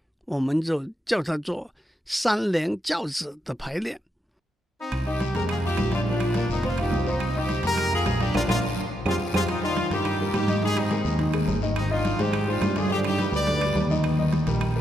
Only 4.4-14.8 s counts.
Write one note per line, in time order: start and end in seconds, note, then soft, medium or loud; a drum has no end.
4.79 5.05 C4 medium
4.79 5.05 D#4 medium
4.92 5.32 C2 medium
4.92 high conga soft
4.92 high timbale medium
4.92 long guiro medium
4.92 claves medium
5.07 5.30 D#4 medium
5.07 5.34 D#4 medium
5.07 5.33 G4 medium
5.07 5.30 D#5 medium
5.07 high conga soft
5.20 high conga medium
5.20 high timbale medium
5.20 low timbale soft
5.20 short guiro medium
5.35 5.75 F2 medium
5.35 5.59 G#3 medium
5.35 5.43 G4 medium
5.35 5.59 G#4 medium
5.35 5.42 A#4 medium
5.35 high conga soft
5.35 high timbale medium
5.35 short guiro medium
5.49 5.57 F4 medium
5.49 5.57 G#4 medium
5.49 high conga soft
5.49 high timbale medium
5.49 long guiro medium
5.49 claves medium
5.64 5.91 D#4 medium
5.64 5.87 F4 medium
5.64 5.91 G4 medium
5.64 5.87 F5 medium
5.64 high conga soft
5.77 6.44 A#1 medium
5.77 high conga medium
5.77 high timbale medium
5.77 low timbale medium
5.77 short guiro medium
5.77 claves medium
5.92 6.04 D4 medium
5.92 6.00 D4 medium
5.92 6.00 F4 medium
5.92 6.04 D5 medium
5.92 high conga medium
5.92 high timbale medium
5.92 short guiro medium
6.07 6.30 F3 medium
6.07 6.34 A#3 medium
6.07 6.34 D4 medium
6.07 6.30 F4 medium
6.07 high conga soft
6.07 long guiro medium
6.20 high conga soft
6.20 high timbale medium
6.20 claves medium
6.34 6.58 A#3 medium
6.34 6.49 A#3 medium
6.34 6.49 D4 medium
6.34 6.59 A#4 medium
6.34 high conga medium
6.34 high timbale medium
6.34 low timbale soft
6.34 short guiro medium
6.49 6.89 F1 medium
6.49 6.63 C4 medium
6.49 6.64 D#4 medium
6.49 high conga soft
6.49 short guiro medium
6.63 6.75 C4 medium
6.63 6.78 C4 medium
6.63 6.78 F4 medium
6.63 6.76 C5 medium
6.63 high conga soft
6.63 high timbale medium
6.63 long guiro medium
6.77 7.05 D#4 medium
6.77 7.01 F4 medium
6.77 7.05 G4 medium
6.77 7.02 F5 medium
6.77 high conga soft
6.77 high timbale medium
6.77 claves medium
6.91 7.58 C2 medium
6.91 high conga medium
6.91 low timbale medium
6.91 short guiro medium
7.07 7.30 C4 medium
7.07 7.36 C4 medium
7.07 7.36 D#4 medium
7.07 7.30 C5 medium
7.07 short guiro medium
7.20 high conga soft
7.20 high timbale medium
7.20 long guiro medium
7.20 claves medium
7.35 7.58 D#4 medium
7.35 7.64 D#4 medium
7.35 7.64 G4 medium
7.35 7.58 D#5 medium
7.35 high conga soft
7.49 high conga medium
7.49 high timbale medium
7.49 low timbale soft
7.49 short guiro medium
7.63 8.03 F2 medium
7.63 7.87 G#3 medium
7.63 7.91 G4 medium
7.63 7.87 G#4 medium
7.63 7.91 A#4 loud
7.63 high conga soft
7.63 high timbale medium
7.63 short guiro medium
7.77 high conga soft
7.77 high timbale medium
7.77 long guiro medium
7.77 claves medium
7.92 8.15 F4 medium
7.92 8.19 F4 medium
7.92 8.19 G#4 medium
7.92 8.16 F5 medium
7.92 high conga soft
8.06 8.32 A#1 medium
8.06 high conga medium
8.06 high timbale medium
8.06 low timbale medium
8.06 short guiro medium
8.06 claves medium
8.20 8.32 D4 medium
8.20 8.34 D4 medium
8.20 8.34 G4 medium
8.20 8.32 D5 medium
8.20 high conga medium
8.20 high timbale medium
8.20 short guiro medium
8.34 8.45 A#1 medium
8.34 8.41 A#3 medium
8.34 8.42 D4 medium
8.34 8.44 D4 medium
8.34 8.42 F4 medium
8.34 8.44 F4 medium
8.34 8.44 A#4 medium
8.34 high conga medium
8.34 high timbale medium
8.34 long guiro medium
8.34 claves medium
8.48 8.59 A#1 medium
8.48 8.56 A#3 medium
8.48 8.58 D4 medium
8.48 8.56 D4 medium
8.48 8.58 F4 medium
8.48 8.56 F4 medium
8.48 8.58 A#4 medium
8.48 high conga medium
8.48 high timbale medium
8.48 long guiro medium
8.48 claves medium
9.05 9.16 F2 medium
9.05 9.13 G#3 medium
9.05 9.13 C4 medium
9.05 9.15 F4 medium
9.05 9.13 F4 medium
9.05 9.15 G4 medium
9.05 9.15 G#4 medium
9.05 high conga medium
9.05 high timbale medium
9.05 long guiro medium
9.05 claves medium
9.34 9.45 F2 medium
9.34 9.41 G#3 medium
9.34 9.42 C4 medium
9.34 9.44 F4 medium
9.34 9.41 F4 medium
9.34 9.44 G4 medium
9.34 9.44 G#4 medium
9.34 high conga medium
9.34 high timbale medium
9.34 long guiro medium
9.34 claves medium
9.48 9.62 C4 medium
9.48 9.62 D#4 medium
9.48 high conga soft
9.48 high timbale medium
9.48 long guiro medium
9.48 claves medium
9.63 9.86 D#3 medium
9.63 9.90 D4 medium
9.63 9.87 D#4 medium
9.63 9.89 F4 medium
9.63 9.87 D#5 medium
9.63 high conga soft
9.77 high conga medium
9.77 high timbale medium
9.77 low timbale medium
9.77 short guiro medium
9.91 10.31 G2 medium
9.91 10.15 G3 medium
9.91 10.32 D#4 medium
9.91 10.32 G4 medium
9.91 10.15 G4 medium
9.91 10.15 A#4 medium
9.91 high conga soft
9.91 high timbale medium
9.91 short guiro medium
10.05 high conga soft
10.05 high timbale medium
10.05 long guiro medium
10.05 claves medium
10.19 10.44 G3 medium
10.19 10.44 G4 medium
10.19 10.44 A#4 medium
10.19 high conga soft
10.34 11.00 G#2 medium
10.34 10.61 D#4 medium
10.34 10.61 G4 medium
10.34 high conga medium
10.34 high timbale medium
10.34 low timbale medium
10.34 short guiro medium
10.34 claves medium
10.48 10.60 D#3 medium
10.48 10.60 D#4 medium
10.48 10.60 D#5 medium
10.48 high conga medium
10.48 high timbale medium
10.48 short guiro medium
10.62 10.86 D#3 medium
10.62 10.86 D#4 medium
10.62 10.76 D#4 medium
10.62 10.76 G#4 loud
10.62 10.86 D#5 medium
10.62 high conga soft
10.62 long guiro medium
10.76 11.20 C4 medium
10.76 11.20 D#4 medium
10.76 high conga soft
10.76 high timbale medium
10.76 claves medium
10.91 11.15 G#3 medium
10.91 11.15 G#4 medium
10.91 11.15 A#4 medium
10.91 high conga medium
10.91 high timbale medium
10.91 low timbale medium
10.91 short guiro medium
11.05 11.45 D#2 medium
11.05 high conga soft
11.05 short guiro medium
11.19 11.31 D#3 medium
11.19 11.32 D#4 medium
11.19 11.32 D#5 medium
11.19 high conga soft
11.19 high timbale medium
11.19 long guiro medium
11.33 11.57 G#3 medium
11.33 11.57 G#4 medium
11.33 11.57 A#4 medium
11.33 high conga soft
11.33 high timbale medium
11.33 claves medium
11.47 12.13 G#1 medium
11.47 high conga medium
11.47 low timbale medium
11.47 short guiro medium
11.62 11.86 D#3 medium
11.62 11.86 D#4 medium
11.62 11.86 D#5 medium
11.62 short guiro medium
11.76 11.90 C4 medium
11.76 11.90 D#4 medium
11.76 high conga soft
11.76 high timbale medium
11.76 long guiro medium
11.76 claves medium
11.91 12.14 D#3 medium
11.91 12.20 D4 medium
11.91 12.14 D#4 medium
11.91 12.19 F4 medium
11.91 12.15 D#5 medium
11.91 high conga soft
12.05 high conga medium
12.05 high timbale medium
12.05 low timbale medium
12.05 short guiro medium
12.19 12.59 G#2 medium
12.19 12.43 G#3 medium
12.19 12.49 D#4 medium
12.19 12.48 G4 medium
12.19 12.43 G#4 medium
12.19 12.43 C5 medium
12.19 high conga soft
12.19 high timbale medium
12.19 short guiro medium
12.33 high conga soft
12.33 high timbale medium
12.33 long guiro medium
12.33 claves medium
12.47 12.71 G#3 medium
12.47 12.75 D4 medium
12.47 12.75 F4 medium
12.47 12.71 G#4 medium
12.47 12.71 C5 medium
12.47 high conga soft
12.61 13.27 G2 medium
12.61 high conga medium
12.61 high timbale medium
12.61 low timbale medium
12.61 short guiro medium
12.61 claves medium
12.76 12.88 D3 medium
12.76 12.88 D4 medium
12.76 12.91 F4 medium
12.76 12.91 G#4 medium
12.76 12.88 D5 medium
12.76 high conga medium
12.76 high timbale medium
12.76 short guiro medium
12.90 13.14 D3 medium
12.90 13.14 D4 medium
12.90 12.98 D4 medium
12.90 12.98 G4 medium
12.90 13.14 D5 medium
12.90 high conga soft
12.90 long guiro medium
13.04 13.32 D#4 medium
13.04 13.32 G4 medium
13.04 high conga soft
13.04 high timbale medium
13.04 claves medium
13.18 13.42 G3 medium
13.18 13.42 G4 medium
13.18 13.42 B4 medium
13.18 high conga medium
13.18 high timbale medium
13.18 low timbale medium
13.18 short guiro medium
13.32 13.72 D2 medium
13.32 13.87 B4 medium
13.32 13.87 D5 medium
13.32 high conga soft
13.32 short guiro medium
13.47 13.59 D3 medium
13.47 13.59 D4 medium
13.47 13.59 D5 medium
13.47 high conga soft
13.47 high timbale medium
13.47 long guiro medium
13.61 13.85 G3 medium
13.61 13.85 G4 medium
13.61 13.85 B4 medium
13.61 high conga soft
13.61 high timbale medium
13.61 claves medium
13.75 14.41 D#2 medium
13.75 high conga medium
13.75 low timbale medium
13.75 short guiro medium
13.90 14.13 D#3 medium
13.90 14.14 D#4 medium
13.90 14.14 D#5 medium
13.90 high conga medium
13.90 short guiro medium
14.04 high conga soft
14.04 high timbale medium
14.04 long guiro medium
14.04 claves medium
14.18 14.42 D#3 medium
14.18 14.42 D#4 medium
14.18 14.42 D#5 medium
14.18 high conga soft
14.33 high conga medium
14.33 high timbale medium
14.33 low timbale soft
14.33 short guiro medium
14.47 14.80 A#1 medium
14.47 14.70 G3 medium
14.47 14.70 G4 medium
14.47 14.71 A#4 medium
14.47 high conga soft
14.47 high timbale medium
14.47 short guiro medium
14.61 high conga soft
14.61 high timbale medium
14.61 long guiro medium
14.61 claves medium
14.75 14.80 G3 medium
14.75 14.80 G4 medium
14.75 14.80 A#4 medium
14.75 high conga soft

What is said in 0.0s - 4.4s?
我们就叫它做三连轿子的排列，